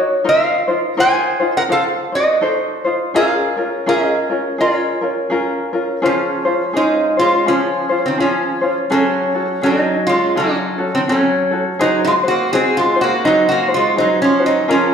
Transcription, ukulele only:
Already playing: D#4 F#4 C#5
0.24 D#4 F4 A#4 C5
0.68 D#4 F4 C5
0.97 D#4 F4 A#4 C5
1.40 D#4 F4 C5
1.68 D#4 F4 A4 C5
2.12 D#4 C5
2.41 D#4 A4 C5
2.85 D#4 F4 C5
3.14 C#4 F4 G#4 A#4
3.57 C#4 F4 A#4
3.86 C#4 F4 G#4 A#4
4.30 C#4 F4 A#4
4.58 C#4 F4 G#4 A#4
5.01 C#4 F4 A#4
5.30 C#4 F4 G#4 A#4
5.73 C#4 F4 A#4
6.02 C#4 F4 G#4 C5
6.45 C#4 F4 C5
6.73 C#4 F4 G#4 C5
7.17 C#4 F4 C5
7.46 C#4 F4 G#4 C5
7.89 C#4 F4 C5
8.18 C#4 F4 G#4 C5
8.61 C#4 F4 C5
8.90 C#4 F#4 G#4 A4
9.34 C#4 F#4 A4
9.62 C#4 F#4 G#4 A4
10.08 C#4
10.35 C#4 F#4 G#4 A4
10.78 C#4 F#4 A4
11.07 C#4 F#4 G#4 A4
11.51 C#4 F#4 A4
11.79 D#4 F#4 G#4 C5
12.23 D#4 F#4 C5
12.52 D#4 F#4 G#4 C5
12.96 D#4 F#4 C5
13.24 D#4 F#4 G#4 C5
13.68 D#4 F#4 C5
13.96 D#4 F#4 G#4 C5
14.39 D#4 F#4 C5
14.68 C#4 F4 G#4 A#4

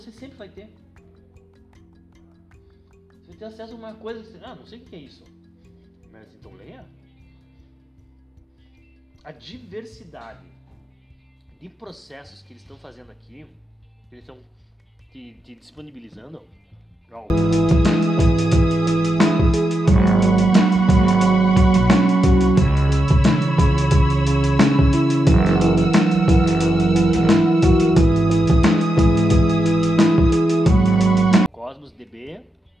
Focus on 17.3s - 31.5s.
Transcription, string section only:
Already playing: G#4 E5 D#6
19.88 A#3 F#5 B5 C#6
22.58 C#5 B5 E6
25.27 A#4 F#5
27.97 G#4 E5 D#6
30.66 A#3 F#5 B5 C#6

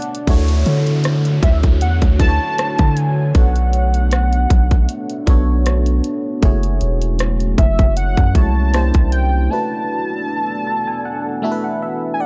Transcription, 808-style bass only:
0.28 D2
0.66 D3
1.43 D2
1.82 E2
2.02 D2
2.79 D3
3.35 B1
4.51 B1
5.27 B1
6.43 F#1
6.82 E1
7.58 F#1
7.79 F#1
8.18 F#2
8.35 C2
8.95 C2

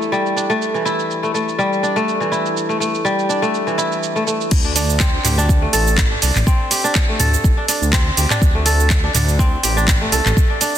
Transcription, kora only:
Already playing: E3 G3 A3 D4 E4
0.12 G3
0.37 D4
0.50 A3
0.74 E3
0.85 E4
1.23 A3
1.34 A3
1.59 G3
1.83 D4
1.96 A3
2.20 E3
2.32 E4
2.69 A3
2.80 A3
3.05 G3
3.29 D4
3.42 A3
3.67 E3
3.78 E4
4.16 A3
4.27 A3
4.65 D4
4.76 D4
5.00 C4
5.24 G4
5.38 D4
5.62 A3
5.73 A4
6.11 D4
6.22 D4
6.47 C4
6.71 G4
6.84 D4
7.09 A3
7.20 A4
7.57 D4
7.69 D4
7.93 C4
8.17 G4
8.30 D4
8.55 A3
8.66 A4
9.04 D4
9.15 D4
9.39 C4
9.64 G4
9.77 D4
10.01 A3
10.12 A4
10.50 D4
10.61 D4

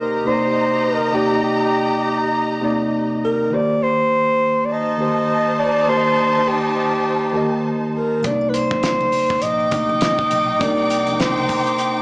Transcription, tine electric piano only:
Already playing: C3 A#3 D#4 D5
0.24 C3 A#3 D#4 D5
1.13 C3 A#3 D#4 D5
2.61 C3 A#3 D#4 D5
3.51 D#3 A#3 G4 C5
4.98 D#3 A#3 G4 C5
5.87 D#3 A#3 G4 D5
5.97 D#5
7.33 D#3 A#3 G4
7.37 D#5
8.21 C3 A#3 D4 D5
8.30 D#4
9.71 C3 A#3 D#4 D#5
10.59 C3 A#3 D4 A#4
10.67 D#4

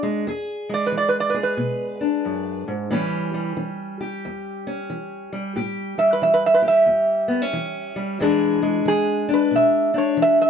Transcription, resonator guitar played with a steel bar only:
0.74 D5
0.86 B4
0.98 D5
1.09 B4
1.20 D5
1.30 B4
1.43 B4
5.99 E5
6.13 B4
6.23 E5
6.34 B4
6.46 E5
6.54 B4
6.68 E5
8.88 G#4
9.34 B4
9.56 E5
9.98 C#5
10.22 E5
10.42 E5

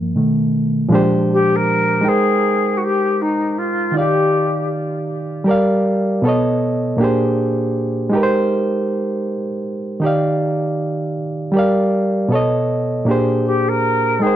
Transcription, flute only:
1.33 G4
1.56 A#4
2.08 G#4
2.77 F#4
2.84 G4
3.22 D#4
3.58 F4
3.98 G4
13.46 G4
13.69 A#4
14.22 G#4

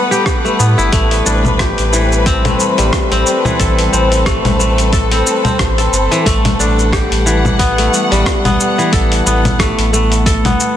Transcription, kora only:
Already playing: E3 A3 B3 A4
0.11 G4
0.26 G4
0.45 A3
0.59 B3
0.78 E4
0.92 A3
1.26 D4
1.59 G4
1.93 E3
2.26 C4
2.45 A3
2.78 G3
3.12 C4
3.45 E3
3.59 A4
3.93 C4
4.26 A3
4.60 A3
4.93 A4
5.11 C4
5.45 C4
5.78 A4
6.11 E3
6.26 A3
6.60 D4
6.93 G4
7.26 E3
7.59 B3
7.78 A3
8.11 G3
8.45 B3
8.78 E3
8.93 A4
9.26 B3
9.60 A3
9.93 A3
10.26 A4
10.45 B3

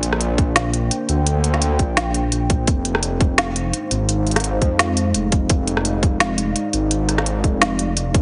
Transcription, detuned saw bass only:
Already playing: A#1
1.09 D2
1.79 A#1
2.32 A#1
2.68 F1
3.91 G#1
4.62 F2
5.15 F1
5.50 F1
6.73 G#1
7.44 F1
8.15 G1

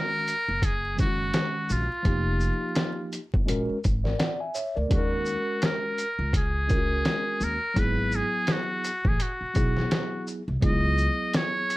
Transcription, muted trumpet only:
Already playing: A#4
0.65 G#4
1.00 F#4
1.72 F4
4.94 F#4
5.65 A#4
6.36 G#4
7.43 A#4
7.79 B4
8.16 G#4
8.52 F#4
9.08 G#4
9.22 F#4
10.64 D#5
11.36 C#5

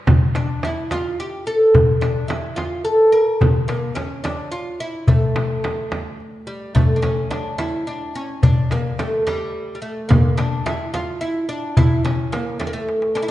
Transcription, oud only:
0.35 D4
0.65 E4
0.92 F4
1.20 G4
1.47 A4
2.01 D4
2.28 E4
2.56 F4
2.85 A4
3.12 A#4
3.68 A#3
3.95 C#4
4.24 D4
4.52 F4
4.80 E4
5.08 A3
6.47 G3
6.75 A3
6.96 D4
7.02 C#4
7.31 D4
7.58 E4
7.87 D4
8.15 C#4
8.43 D4
8.72 A#3
8.99 A3
9.27 G3
9.75 G3
9.82 A3
10.09 A#3
10.37 D4
10.66 E4
10.94 F4
11.21 E4
11.49 D4
11.77 E4
12.04 C#4
12.32 A#3
12.60 A3
12.67 A#3
12.73 A3
13.15 D4
13.22 E4

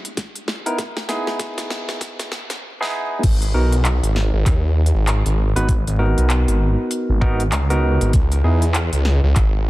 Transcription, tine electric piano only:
0.66 B3 D#4 E4 A#4
1.09 B3 D#4 E4 G#4
2.80 B3 D#4 E4 G#4
3.54 B3 D#4 F#4 A#4
5.56 B3 D#4 F#4 B4
5.99 B3 D#4 F#4 A#4
7.21 B3 D#4 F#4 A#4
7.70 B3 D#4 F#4 A#4
8.44 B3 D#4 E4 G#4

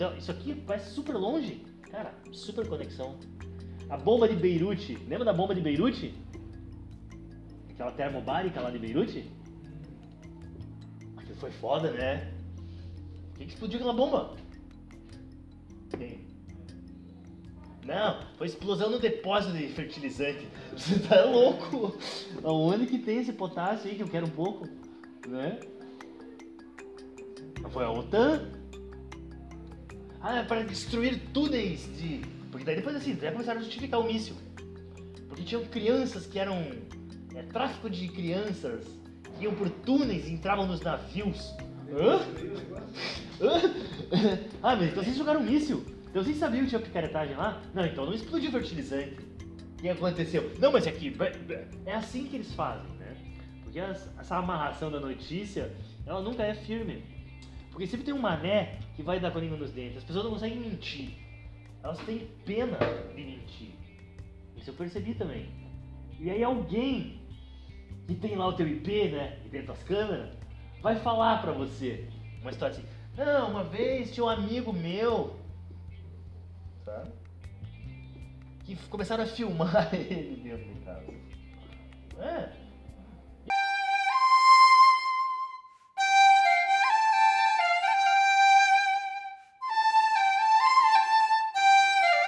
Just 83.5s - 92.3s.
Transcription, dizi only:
Already playing: G5
83.85 G5
84.09 C6
85.98 G5
86.45 F5
86.69 G5
86.84 C6
86.90 A5
87.13 G5
87.59 F5
87.81 G5
87.88 A5
87.93 G5
89.61 C6
89.70 A5
90.15 G5
90.39 A5
90.60 C6
90.84 A5
91.55 G5
92.02 F5
92.24 G5

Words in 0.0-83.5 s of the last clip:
ó, isso aqui parece super longe. Cara, super conexão. A bomba de Beirute, lembra da bomba de Beirute? Aquela termobárica lá de Beirute? Aquilo Foi foda, né? Quem que explodiu aquela bomba? Não, foi explosão no depósito de fertilizante. Você tá louco? Aonde que tem esse potássio aí que eu quero um pouco? Né? Foi a OTAN? Ah, é para destruir túneis de. Porque daí depois assim, já começaram a justificar o míssil. Porque tinham crianças que eram. É, tráfico de crianças que iam por túneis e entravam nos navios. Hã? Ah, mas então vocês jogaram um míssil. Então vocês sabiam que tinha picaretagem lá? Não, então não explodiu fertilizante. O que aconteceu? Não, mas aqui. É assim que eles fazem? Porque essa amarração da notícia, ela nunca é firme. Porque sempre tem um mané que vai dar com a língua nos dentes. As pessoas não conseguem mentir. Elas têm pena de mentir. Isso eu percebi também. E aí alguém que tem lá o teu IP, né, e dentro das câmeras, vai falar pra você uma história assim. Não, uma vez tinha um amigo meu, sabe? Que começaram a filmar ele dentro de casa. É. E